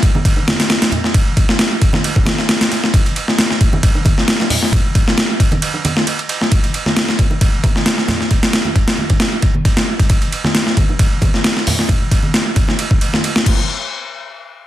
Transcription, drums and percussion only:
0.03 kick loud
0.03 ride medium
0.15 high bongo soft
0.15 high conga medium
0.25 kick loud
0.25 ride medium
0.36 high bongo medium
0.48 snare loud
0.48 ride medium
0.48 high conga medium
0.60 snare loud
0.60 ride medium
0.70 snare loud
0.70 ride medium
0.82 snare loud
0.82 ride medium
0.82 high bongo medium
0.92 ride medium
0.92 low conga medium
1.04 snare soft
1.14 kick loud
1.14 ride medium
1.37 kick loud
1.37 ride medium
1.49 snare medium
1.59 snare loud
1.59 ride medium
1.82 kick loud
1.82 ride medium
1.93 snare soft
1.93 high bongo medium
1.93 high conga loud
2.04 ride medium
2.16 kick loud
2.16 high bongo medium
2.25 snare loud
2.25 ride medium
2.25 high bongo soft
2.25 high conga medium
2.39 snare soft
2.49 snare loud
2.49 ride medium
2.61 snare loud
2.61 ride medium
2.72 snare soft
2.72 ride medium
2.83 snare soft
2.83 high bongo soft
2.94 kick loud
2.94 ride medium
3.06 ride soft
3.16 ride medium
3.28 snare soft
3.38 snare loud
3.38 ride medium
3.51 snare medium
3.61 kick loud
3.61 ride medium
3.73 high bongo medium
3.73 high conga medium
3.83 kick loud
3.83 ride medium
3.95 high bongo medium
4.05 kick loud
4.05 ride medium
4.05 high conga medium
4.18 snare soft
4.28 snare loud
4.28 ride medium
4.40 snare soft
4.40 high bongo medium
4.50 open hi-hat medium
4.50 low conga medium
4.63 snare soft
4.72 kick loud
4.72 ride medium
4.72 low conga medium
4.95 kick loud
4.95 ride medium
5.08 snare medium
5.18 snare loud
5.18 ride medium
5.40 kick loud
5.40 ride medium
5.52 ride soft
5.52 high bongo medium
5.52 high conga medium
5.62 ride medium
5.74 high bongo medium
5.85 ride medium
5.85 high bongo medium
5.85 high conga loud
5.97 snare medium
6.07 ride medium
6.19 ride soft
6.29 ride medium
6.41 snare soft
6.41 high bongo soft
6.52 kick loud
6.52 ride medium
6.64 ride soft
6.74 ride medium
6.86 snare soft
6.86 high conga medium
6.97 snare loud
6.97 ride medium
7.09 snare medium
7.09 high bongo soft
7.19 kick medium
7.19 ride medium
7.19 high conga medium
7.31 high bongo medium
7.41 kick loud
7.41 ride medium
7.64 kick loud
7.64 ride medium
7.64 high conga medium
7.76 snare soft
7.86 snare loud
7.86 ride medium
7.98 snare soft
8.08 snare loud
8.08 ride medium
8.08 high bongo medium
8.08 high conga medium
8.08 low conga medium
8.21 snare soft
8.31 kick medium
8.31 ride medium
8.43 snare loud
8.43 ride medium
8.53 snare loud
8.53 ride medium
8.65 high conga medium
8.76 kick medium
8.76 ride medium
8.88 snare loud
8.88 ride medium
8.98 high conga medium
9.10 kick medium
9.10 ride medium
9.10 high bongo medium
9.20 snare loud
9.20 ride medium
9.42 kick medium
9.42 ride medium
9.55 high conga medium
9.65 kick medium
9.65 ride medium
9.77 snare loud
9.77 ride medium
9.99 kick medium
9.99 ride medium
10.10 kick loud
10.10 ride medium
10.22 ride soft
10.32 ride medium
10.44 snare soft
10.44 high conga medium
10.55 snare loud
10.55 ride medium
10.66 snare medium
10.66 high bongo soft
10.77 kick loud
10.77 ride medium
10.77 high conga medium
10.89 high bongo medium
10.99 kick loud
10.99 ride medium
11.21 kick loud
11.21 ride medium
11.21 high conga medium
11.34 snare soft
11.44 snare loud
11.44 ride medium
11.57 snare soft
11.67 open hi-hat medium
11.67 high bongo medium
11.67 high conga medium
11.67 low conga loud
11.79 snare soft
11.89 kick loud
11.89 ride medium
11.89 low conga medium
12.11 kick loud
12.11 ride medium
12.23 high conga medium
12.34 snare loud
12.34 ride medium
12.56 kick loud
12.56 ride medium
12.56 high conga medium
12.68 snare soft
12.68 high bongo soft
12.79 ride medium
12.91 kick loud
13.01 ride medium
13.13 snare soft
13.13 high conga medium
13.24 ride medium
13.36 snare loud
13.46 kick loud
13.46 crash medium

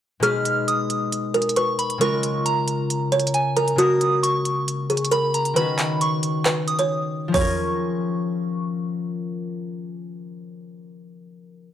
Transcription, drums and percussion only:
0.23 closed hi-hat medium
0.45 closed hi-hat medium
0.68 closed hi-hat medium
0.90 closed hi-hat medium
1.12 closed hi-hat medium
1.34 closed hi-hat soft
1.42 closed hi-hat medium
1.49 closed hi-hat medium
1.56 closed hi-hat medium
1.79 closed hi-hat medium
1.90 closed hi-hat medium
2.01 closed hi-hat medium
2.23 closed hi-hat medium
2.46 closed hi-hat medium
2.68 closed hi-hat medium
2.90 closed hi-hat medium
3.12 closed hi-hat soft
3.20 closed hi-hat medium
3.27 closed hi-hat medium
3.34 closed hi-hat medium
3.57 closed hi-hat medium
3.68 closed hi-hat medium
3.79 closed hi-hat medium
4.01 closed hi-hat medium
4.24 closed hi-hat medium
4.45 closed hi-hat medium
4.68 closed hi-hat medium
4.90 closed hi-hat soft
4.97 closed hi-hat medium
5.05 closed hi-hat medium
5.12 closed hi-hat medium
5.34 closed hi-hat medium
5.45 closed hi-hat medium
5.56 closed hi-hat medium
5.79 clap loud
5.79 closed hi-hat medium
6.01 closed hi-hat medium
6.23 closed hi-hat medium
6.45 clap loud
6.45 closed hi-hat medium
6.68 closed hi-hat medium
6.79 closed hi-hat medium
7.34 kick loud
7.34 floor tom loud
7.34 open hi-hat medium

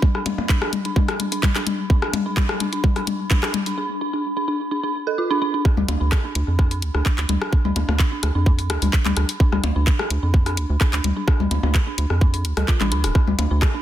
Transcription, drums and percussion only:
0.02 kick loud
0.02 high tom medium
0.15 cross-stick soft
0.26 closed hi-hat medium
0.26 high tom medium
0.26 percussion blips loud
0.38 percussion blips medium
0.49 kick loud
0.49 clap medium
0.49 high tom soft
0.62 cross-stick medium
0.73 closed hi-hat loud
0.73 high tom medium
0.85 closed hi-hat soft
0.96 kick loud
0.96 high tom medium
1.08 cross-stick medium
1.08 closed hi-hat soft
1.20 closed hi-hat medium
1.20 high tom soft
1.32 closed hi-hat soft
1.43 kick loud
1.43 clap loud
1.43 closed hi-hat soft
1.43 high tom medium
1.55 cross-stick soft
1.55 clap medium
1.55 closed hi-hat soft
1.67 closed hi-hat loud
1.67 high tom medium
1.90 kick loud
1.90 high tom soft
2.02 cross-stick medium
2.13 closed hi-hat loud
2.13 high tom medium
2.13 percussion blips medium
2.37 kick loud
2.37 clap medium
2.37 high tom medium
2.49 cross-stick medium
2.60 closed hi-hat medium
2.60 high tom soft
2.73 closed hi-hat soft
2.84 kick loud
2.84 high tom medium
2.96 cross-stick soft
2.96 closed hi-hat soft
3.07 closed hi-hat medium
3.07 high tom medium
3.31 kick loud
3.31 clap medium
3.31 closed hi-hat soft
3.31 high tom soft
3.43 cross-stick medium
3.43 clap medium
3.54 closed hi-hat medium
3.54 high tom medium
3.66 closed hi-hat soft
5.65 kick loud
5.65 cross-stick soft
5.77 high tom medium
5.88 closed hi-hat loud
5.88 percussion blips loud
6.12 kick loud
6.12 cross-stick medium
6.12 clap loud
6.35 closed hi-hat loud
6.59 kick loud
6.59 cross-stick soft
6.71 closed hi-hat soft
6.82 closed hi-hat medium
6.95 cross-stick soft
7.06 kick loud
7.06 clap medium
7.18 clap medium
7.18 closed hi-hat soft
7.29 closed hi-hat medium
7.29 high tom medium
7.42 cross-stick medium
7.53 kick loud
7.65 high tom medium
7.76 closed hi-hat loud
7.76 percussion blips loud
7.89 cross-stick soft
7.89 percussion blips medium
7.99 kick loud
7.99 clap loud
8.23 cross-stick soft
8.23 closed hi-hat loud
8.46 kick loud
8.59 closed hi-hat soft
8.70 cross-stick medium
8.70 closed hi-hat loud
8.82 closed hi-hat medium
8.82 high tom medium
8.93 kick loud
8.93 clap medium
9.05 clap medium
9.05 closed hi-hat soft
9.05 high tom medium
9.17 cross-stick soft
9.17 closed hi-hat medium
9.29 closed hi-hat medium
9.40 kick loud
9.52 cross-stick soft
9.52 high tom medium
9.64 closed hi-hat loud
9.64 percussion blips medium
9.87 kick loud
9.87 clap medium
9.99 cross-stick medium
10.10 closed hi-hat loud
10.34 kick loud
10.46 cross-stick soft
10.46 closed hi-hat soft
10.57 closed hi-hat loud
10.81 kick loud
10.81 cross-stick soft
10.81 clap loud
10.93 clap medium
10.93 closed hi-hat soft
11.04 closed hi-hat loud
11.04 high tom medium
11.28 kick loud
11.28 cross-stick medium
11.40 high tom medium
11.51 closed hi-hat loud
11.51 percussion blips medium
11.63 percussion blips medium
11.74 kick loud
11.74 cross-stick soft
11.74 clap medium
11.98 closed hi-hat loud
12.10 cross-stick soft
12.21 kick loud
12.34 closed hi-hat soft
12.45 closed hi-hat medium
12.57 cross-stick medium
12.57 closed hi-hat soft
12.57 high tom medium
12.68 kick loud
12.68 clap medium
12.81 clap medium
12.81 closed hi-hat soft
12.81 high tom medium
12.92 closed hi-hat loud
13.04 cross-stick soft
13.04 closed hi-hat soft
13.15 kick loud
13.15 cross-stick soft
13.27 high tom medium
13.39 closed hi-hat medium
13.39 percussion blips medium
13.62 kick loud
13.62 cross-stick medium
13.62 clap medium

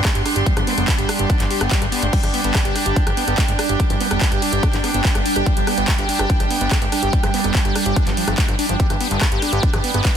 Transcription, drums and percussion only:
0.05 kick loud
0.05 cross-stick medium
0.05 clap loud
0.05 closed hi-hat medium
0.15 closed hi-hat medium
0.26 cross-stick soft
0.26 open hi-hat loud
0.36 closed hi-hat medium
0.46 kick loud
0.46 closed hi-hat medium
0.57 cross-stick medium
0.57 closed hi-hat medium
0.67 open hi-hat loud
0.78 cross-stick soft
0.78 closed hi-hat medium
0.88 kick loud
0.88 clap loud
0.88 closed hi-hat medium
0.98 closed hi-hat medium
1.09 cross-stick medium
1.09 open hi-hat loud
1.19 closed hi-hat medium
1.30 kick loud
1.30 cross-stick soft
1.30 closed hi-hat medium
1.40 clap soft
1.40 closed hi-hat medium
1.51 open hi-hat loud
1.61 cross-stick medium
1.61 closed hi-hat medium
1.71 kick loud
1.71 clap loud
1.71 closed hi-hat medium
1.82 cross-stick soft
1.82 closed hi-hat medium
1.92 open hi-hat loud
2.03 closed hi-hat medium
2.13 kick loud
2.13 closed hi-hat medium
2.13 crash medium
2.23 cross-stick soft
2.23 closed hi-hat medium
2.34 open hi-hat loud
2.44 closed hi-hat medium
2.55 kick loud
2.55 cross-stick medium
2.55 clap loud
2.55 closed hi-hat medium
2.65 closed hi-hat medium
2.76 cross-stick soft
2.76 open hi-hat loud
2.86 closed hi-hat medium
2.96 kick loud
2.96 closed hi-hat medium
3.07 cross-stick medium
3.07 closed hi-hat medium
3.17 open hi-hat loud
3.28 cross-stick soft
3.28 closed hi-hat medium
3.38 kick loud
3.38 clap loud
3.38 closed hi-hat medium
3.48 closed hi-hat medium
3.59 cross-stick medium
3.59 open hi-hat loud
3.69 closed hi-hat medium
3.80 kick loud
3.80 cross-stick soft
3.80 closed hi-hat medium
3.90 closed hi-hat medium
4.01 open hi-hat loud
4.11 cross-stick medium
4.11 closed hi-hat medium
4.21 kick loud
4.21 clap loud
4.21 closed hi-hat medium
4.32 cross-stick soft
4.32 closed hi-hat medium
4.42 open hi-hat loud
4.53 closed hi-hat medium
4.63 kick loud
4.63 cross-stick medium
4.63 closed hi-hat medium
4.73 clap soft
4.73 closed hi-hat medium
4.84 cross-stick soft
4.84 open hi-hat loud
4.94 closed hi-hat medium
5.05 kick loud
5.05 clap loud
5.05 closed hi-hat medium
5.15 cross-stick medium
5.15 closed hi-hat medium
5.26 open hi-hat loud
5.36 cross-stick soft
5.36 closed hi-hat medium
5.46 kick loud
5.46 closed hi-hat medium
5.57 closed hi-hat medium
5.67 cross-stick medium
5.67 open hi-hat loud
5.78 closed hi-hat medium
5.88 kick loud
5.88 cross-stick soft
5.88 clap loud
5.88 closed hi-hat medium
5.98 closed hi-hat medium
6.09 open hi-hat loud
6.19 cross-stick medium
6.19 closed hi-hat medium
6.30 kick loud
6.30 closed hi-hat medium
6.40 cross-stick soft
6.40 closed hi-hat medium
6.51 open hi-hat loud
6.61 closed hi-hat medium
6.71 kick loud
6.71 cross-stick medium
6.71 clap loud
6.71 closed hi-hat medium
6.82 closed hi-hat medium
6.92 cross-stick soft
6.92 open hi-hat loud
7.03 closed hi-hat medium
7.13 kick loud
7.13 closed hi-hat medium
7.23 cross-stick medium
7.23 closed hi-hat medium
7.34 open hi-hat loud
7.44 cross-stick soft
7.44 closed hi-hat medium
7.55 kick loud
7.55 clap loud
7.55 closed hi-hat medium
7.65 closed hi-hat medium
7.76 cross-stick medium
7.76 open hi-hat loud
7.86 closed hi-hat medium
7.96 kick loud
7.96 cross-stick soft
7.96 closed hi-hat medium
8.07 clap soft
8.07 closed hi-hat medium
8.17 open hi-hat loud
8.28 cross-stick medium
8.28 closed hi-hat medium
8.38 kick loud
8.38 clap loud
8.38 closed hi-hat medium
8.48 cross-stick soft
8.48 closed hi-hat medium
8.59 open hi-hat loud
8.69 closed hi-hat medium
8.80 kick loud
8.80 closed hi-hat medium
8.90 cross-stick soft
8.90 closed hi-hat medium
9.01 open hi-hat loud
9.11 closed hi-hat medium
9.21 kick loud
9.21 cross-stick medium
9.21 clap loud
9.21 closed hi-hat medium
9.32 closed hi-hat medium
9.42 cross-stick soft
9.42 open hi-hat loud
9.53 closed hi-hat medium
9.63 kick loud
9.63 closed hi-hat medium
9.73 cross-stick medium
9.73 closed hi-hat medium
9.84 open hi-hat loud
9.94 cross-stick soft
9.94 closed hi-hat medium
10.05 kick loud
10.05 clap loud
10.05 closed hi-hat medium

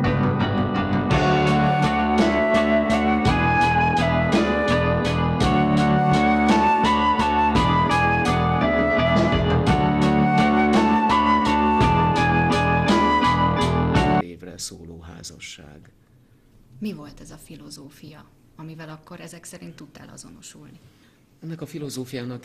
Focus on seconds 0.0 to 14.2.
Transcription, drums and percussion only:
0.04 kick medium
0.04 mid tom medium
0.23 mid tom medium
0.40 mid tom medium
0.58 floor tom medium
0.76 floor tom medium
0.93 floor tom medium
1.11 kick loud
1.11 crash loud
1.47 closed hi-hat medium
1.82 closed hi-hat medium
2.18 snare loud
2.18 closed hi-hat medium
2.54 closed hi-hat medium
2.90 closed hi-hat medium
3.25 kick loud
3.25 closed hi-hat medium
3.61 closed hi-hat medium
3.97 closed hi-hat medium
4.32 snare loud
4.32 closed hi-hat loud
4.68 closed hi-hat medium
5.05 closed hi-hat medium
5.40 kick loud
5.40 closed hi-hat loud
5.77 closed hi-hat medium
6.13 closed hi-hat medium
6.48 snare loud
6.48 closed hi-hat loud
6.84 closed hi-hat medium
7.19 closed hi-hat medium
7.55 kick loud
7.55 closed hi-hat medium
7.91 closed hi-hat medium
8.25 closed hi-hat medium
8.61 high tom medium
8.79 high tom medium
9.15 snare medium
9.32 kick medium
9.50 floor tom medium
9.66 kick loud
9.66 closed hi-hat medium
10.01 closed hi-hat medium
10.38 closed hi-hat medium
10.73 snare loud
10.73 closed hi-hat loud
11.09 closed hi-hat medium
11.45 closed hi-hat medium
11.81 kick loud
11.81 closed hi-hat medium
12.16 closed hi-hat medium
12.52 closed hi-hat medium
12.88 snare loud
12.88 closed hi-hat medium
13.24 closed hi-hat medium
13.61 closed hi-hat medium
13.96 kick loud
13.96 closed hi-hat loud

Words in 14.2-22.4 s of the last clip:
évre szóló házasság. Mi volt ez a filozófia, amivel akkor ezek szerint tudtál azonosulni? Ennek a filozófiának